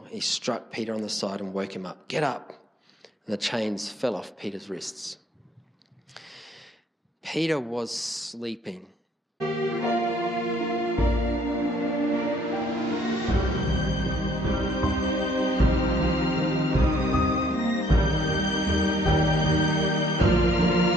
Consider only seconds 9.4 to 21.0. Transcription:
9.40 13.29 F3 medium
9.40 12.93 A#3 medium
9.40 13.29 A#3 medium
9.40 13.29 F4 medium
9.40 9.80 G4 medium
9.40 13.29 A#4 medium
9.40 10.18 C5 soft
9.40 13.09 F5 medium
9.40 riser medium
9.83 10.06 A#3 medium
9.83 10.99 F4 medium
9.83 10.19 A#4 medium
9.83 10.19 D5 soft
9.83 12.10 F5 medium
10.21 10.45 F4 soft
10.21 10.29 A#4 soft
10.21 10.30 D5 soft
10.60 10.83 D4 medium
10.60 10.68 A#4 soft
10.60 10.69 A#4 soft
10.98 11.21 A#3 medium
10.98 12.91 D4 medium
10.98 11.34 A#4 soft
10.98 11.34 D5 soft
10.98 13.26 A#5 soft
10.98 taiko medium
12.13 12.37 A#3 medium
12.13 12.49 A#4 soft
12.13 12.50 D5 soft
12.52 12.75 F4 medium
12.52 12.60 A#4 soft
12.52 12.60 D5 soft
12.52 13.25 G5 soft
12.90 13.27 A#3 medium
12.90 13.14 D4 medium
12.90 12.98 A#4 soft
12.90 12.99 A#4 soft
12.90 13.26 A#6 medium
13.29 13.37 C2 medium
13.29 13.52 C3 medium
13.29 17.86 G3 medium
13.29 13.65 G3 medium
13.29 14.42 G3 medium
13.29 17.87 C4 medium
13.29 17.86 D#4 medium
13.29 17.87 D#4 medium
13.29 17.87 G4 medium
13.29 17.87 C5 medium
13.29 14.43 G6 medium
13.29 taiko medium
13.29 impact medium
13.67 13.75 C2 soft
13.67 13.75 C3 soft
13.67 13.90 D#3 medium
14.06 14.14 C2 soft
14.06 14.29 D#3 medium
14.06 14.14 D#3 soft
14.44 14.52 C2 medium
14.44 14.67 C3 medium
14.44 14.80 G3 medium
14.44 15.57 G3 medium
14.44 15.57 G6 medium
14.44 taiko medium
14.82 14.91 C2 soft
14.82 14.91 C3 medium
14.82 15.06 C4 medium
14.82 17.10 C6 medium
14.82 taiko low medium
15.59 15.68 C2 medium
15.59 15.83 C3 medium
15.59 16.75 F3 medium
15.59 15.95 G3 medium
15.59 16.75 F6 medium
15.59 taiko loud
15.98 16.06 C2 medium
15.98 16.06 C3 soft
15.98 16.21 D#3 medium
16.36 16.44 C2 medium
16.36 16.60 D#3 medium
16.36 16.44 D#3 medium
16.75 16.83 C2 medium
16.75 16.98 C3 loud
16.75 17.51 D#3 medium
16.75 17.11 G3 medium
16.75 17.52 D#6 medium
16.75 taiko medium
17.13 17.22 C2 medium
17.13 17.22 C3 medium
17.13 17.36 C4 medium
17.13 19.40 D#6 medium
17.13 taiko low medium
17.51 17.91 A#3 medium
17.51 17.90 A#6 loud
17.90 17.98 D#2 medium
17.90 18.13 D#3 medium
17.90 20.21 D#3 medium
17.90 18.26 G3 medium
17.90 19.04 G3 medium
17.90 20.97 A#3 medium
17.90 20.17 D#4 medium
17.90 20.17 G4 medium
17.90 20.17 A#4 medium
17.90 20.97 A#4 medium
17.90 19.03 G6 loud
17.90 taiko loud
18.29 18.37 D#2 medium
18.29 18.37 D#3 medium
18.29 18.52 G3 medium
18.67 18.76 D#2 medium
18.67 18.76 D#3 medium
18.67 18.90 G3 medium
19.05 19.14 D#2 medium
19.05 19.29 D#3 loud
19.05 19.42 G3 medium
19.05 20.19 G3 medium
19.05 20.97 G4 soft
19.05 20.97 G5 medium
19.05 20.19 G6 loud
19.05 taiko medium
19.44 19.53 D#2 medium
19.44 19.53 D#3 medium
19.44 19.67 D#4 medium
19.44 taiko low medium
20.21 20.30 D2 medium
20.21 20.97 D3 medium
20.21 20.57 F3 loud
20.21 20.97 F3 loud
20.21 20.44 A#3 medium
20.21 20.97 D4 medium
20.21 20.97 F4 medium
20.21 20.97 A#4 medium
20.21 20.97 D5 medium
20.21 20.97 F6 loud
20.21 taiko loud
20.60 20.68 D2 medium
20.60 20.68 D3 medium
20.60 20.83 D4 medium

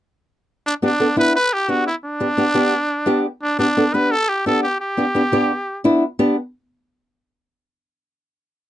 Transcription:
0.67 0.74 D4 medium
0.82 0.88 B3 medium
0.82 0.89 D4 medium
0.82 1.16 D4 medium
0.82 0.89 G4 medium
1.00 1.06 B3 medium
1.00 1.06 D4 medium
1.00 1.06 A4 medium
1.16 1.35 B3 medium
1.16 1.35 D4 medium
1.16 1.35 E4 medium
1.16 1.34 B4 loud
1.36 1.54 B4 loud
1.53 1.71 G4 medium
1.68 1.87 B3 medium
1.68 1.87 D4 medium
1.68 1.87 F#4 medium
1.68 1.87 G4 medium
1.87 1.95 E4 medium
2.05 3.21 D4 loud
2.20 2.27 B3 medium
2.20 2.27 D4 medium
2.20 2.27 G4 medium
2.37 2.44 B3 medium
2.37 2.44 D4 medium
2.37 2.44 G4 medium
2.54 2.73 B3 medium
2.54 2.73 D4 medium
2.54 2.73 G4 medium
3.06 3.25 B3 medium
3.06 3.25 D4 medium
3.06 3.25 G4 medium
3.43 3.59 D4 medium
3.59 3.65 B3 medium
3.59 3.95 D4 medium
3.59 3.65 D4 medium
3.59 3.66 G4 medium
3.77 3.83 B3 medium
3.77 3.83 D4 medium
3.77 3.83 A4 medium
3.94 4.12 B3 medium
3.94 4.12 D4 medium
3.94 4.13 G4 medium
3.94 4.13 B4 medium
4.11 4.30 A4 loud
4.29 4.46 G4 medium
4.46 4.64 B3 medium
4.46 4.64 D4 medium
4.46 4.65 G4 medium
4.46 4.63 A4 medium
4.63 4.79 G4 medium
4.81 5.81 G4 medium
4.97 5.04 B3 medium
4.97 5.04 D4 medium
4.97 5.04 G4 medium
5.15 5.21 B3 medium
5.15 5.21 D4 medium
5.15 5.22 G4 medium
5.32 5.51 B3 medium
5.32 5.51 D4 medium
5.32 5.51 G4 medium
5.84 6.03 B3 medium
5.84 6.03 D4 medium
5.84 6.03 E4 medium
6.19 6.35 B3 medium
6.19 6.35 D4 medium
6.19 6.35 G4 medium

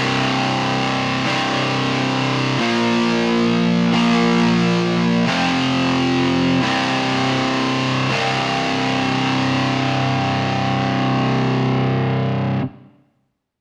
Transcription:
0.00 1.24 C2 loud
0.00 1.25 G2 medium
0.00 1.26 C3 loud
1.25 2.58 C2 loud
1.25 2.59 G2 loud
1.25 2.60 C3 loud
2.58 3.91 A#2 loud
2.58 3.93 F3 loud
2.58 3.94 A#3 loud
3.92 5.26 A#2 loud
3.92 5.26 F3 loud
3.92 5.27 A#3 loud
5.26 6.61 F2 loud
5.26 6.62 C3 loud
5.26 6.63 F3 loud
6.62 8.08 C2 loud
6.62 8.09 G2 loud
6.62 8.10 C3 loud
8.09 12.59 C2 loud
8.09 12.61 G2 loud
8.13 12.63 C3 loud

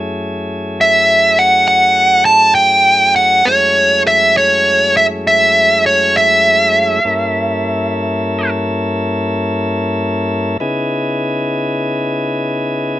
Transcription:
0.00 3.44 F#2 medium
0.00 3.43 A3 medium
0.00 3.43 C#4 medium
0.00 3.43 E4 medium
0.00 3.43 G#4 medium
0.81 1.41 E5 medium
1.39 1.67 F#5 medium
1.68 2.23 F#5 medium
2.25 2.54 A5 medium
2.55 3.15 G5 medium
3.16 3.47 F#5 medium
3.45 7.00 F#2 medium
3.45 7.00 G#3 medium
3.45 7.00 A3 medium
3.45 7.00 C#4 medium
3.45 7.00 E4 medium
3.45 4.02 C#5 medium
4.07 4.37 E5 medium
4.37 4.96 C#5 medium
4.97 5.05 E5 medium
5.27 5.86 E5 medium
5.86 6.16 C#5 medium
6.17 8.50 E5 medium
7.05 10.58 G2 medium
7.05 10.58 A#3 medium
7.05 10.57 C#4 medium
7.05 10.57 E4 medium
7.05 10.58 A4 medium
10.60 13.00 C#3 medium
10.60 13.00 B3 medium
10.60 13.00 D#4 medium
10.60 13.00 E4 medium
10.60 13.00 G#4 medium

